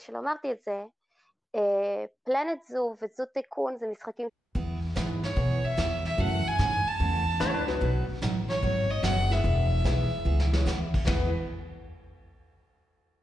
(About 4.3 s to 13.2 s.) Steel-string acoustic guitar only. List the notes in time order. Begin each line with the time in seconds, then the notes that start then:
4.55 E3 B3 E4 G#4
4.96 E3 B3 E4 G#4
5.36 E3 B3 E4 G#4
5.77 E3 B3 E4 G#4
6.18 C#3 E3 A3 C#4 F#4
6.59 C#3 E3 A3 C#4 F#4
6.99 C#3 E3 A3 C#4 F#4
7.40 C#3 E3 A3 C#4 F#4
7.81 B2 F#3 B3 D#4 F#4
8.22 B2 F#3 B3 D#4 F#4
8.62 B2 F#3 B3 D#4 F#4
9.03 B2 F#3 B3 D#4 F#4
9.44 E3 B3 E4 G#4
9.84 E3 B3 E4 G#4
10.25 E3 B3 E4 G#4
10.66 E3 B3 E4 G#4
11.06 E3 B3 E4 G#4